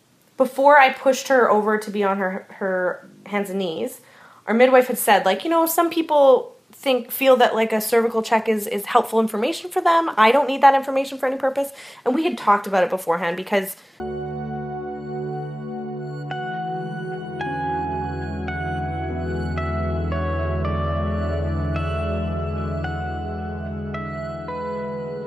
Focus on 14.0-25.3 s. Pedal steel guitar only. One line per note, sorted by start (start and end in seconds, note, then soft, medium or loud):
16.31 17.43 F#5 loud
17.41 18.48 G#5 medium
18.48 19.60 F#5 medium
19.58 20.13 E5 medium
20.12 20.64 C#5 medium
20.65 21.78 D5 medium
21.76 22.84 E5 medium
22.84 23.94 F#5 medium
23.94 24.50 E5 medium
24.48 25.27 B4 medium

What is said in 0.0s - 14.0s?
before I pushed her over to be on her her hands and knees, our midwife had said like, you know, some people think feel that like a cervical check is is helpful information for them. I don't need that information for any purpose. And we had talked about it beforehand because